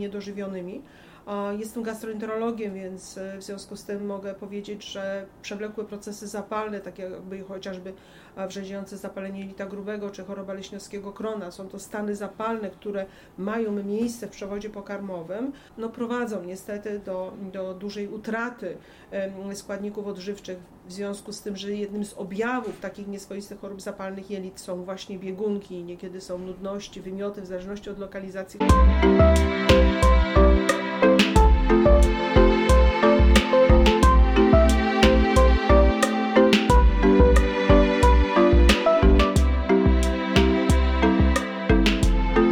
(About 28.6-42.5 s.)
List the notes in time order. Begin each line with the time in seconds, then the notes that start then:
Already playing: G3
28.69 C2 C3 E4 C5, kick, closed hi-hat
29.02 G3 C4 E4 G4
29.19 D2 E5
29.36 closed hi-hat
29.69 C2 G3 C4 E4 G4 C5, kick, snare
30.02 C5, kick, closed hi-hat
30.36 G3 C4 E4 G4 D5, kick
30.69 cross-stick, closed hi-hat
31.02 G3 C4 E4 A4 C5
31.19 snare
31.36 F1 F3 C4 A4, kick, closed hi-hat
31.69 A3 C4 F4 A4
31.85 G1 D5, kick
32.03 closed hi-hat
32.36 F1 A3 C4 F4 G4 C5
32.69 C5, kick, closed hi-hat
33.03 A3 C4 F4 A4 D5
33.19 kick
33.36 cross-stick, snare, closed hi-hat
33.53 C5
33.69 E1 A3 C4 F4 C5, kick
33.86 A4, snare
34.03 A1 A3 G4 C5, kick, closed hi-hat
34.36 A3 C4 E4 G4
34.53 B1 E5
34.69 closed hi-hat
35.03 A1 A3 C4 E4 G4 C5, kick, snare
35.36 C5, kick, closed hi-hat
35.69 A3 C4 E4 G4 D5, kick
36.03 cross-stick, closed hi-hat
36.36 A3 C4 E4 G4 C5
36.53 snare
36.70 G1 G3 D4 B4, kick, closed hi-hat
37.03 G3 B3 D4 G4
37.19 A1 B4, kick
37.36 cross-stick, closed hi-hat
37.69 G1 G3 B3 D4 G4 D5
38.03 B4, kick, closed hi-hat
38.36 G3 B3 D4 F4 D5
38.53 kick
38.69 cross-stick, snare, closed hi-hat
38.86 E5
39.02 F1 G3 B3 D4 G4, kick
39.19 D5, snare
39.36 C2 G3 C4 E4, closed hi-hat
39.69 G3 C4 E4 G4
39.86 B1
40.03 closed hi-hat
40.36 C2 G3 C4 E4 G4, snare
40.69 C2, closed hi-hat
41.02 G3 C4 E4 A4
41.20 C2
41.36 cross-stick, closed hi-hat
41.69 G1 G3 C4 E4 A4
41.86 snare
42.03 F1 F3 C4 A4, closed hi-hat
42.36 A3 C4 F4 A4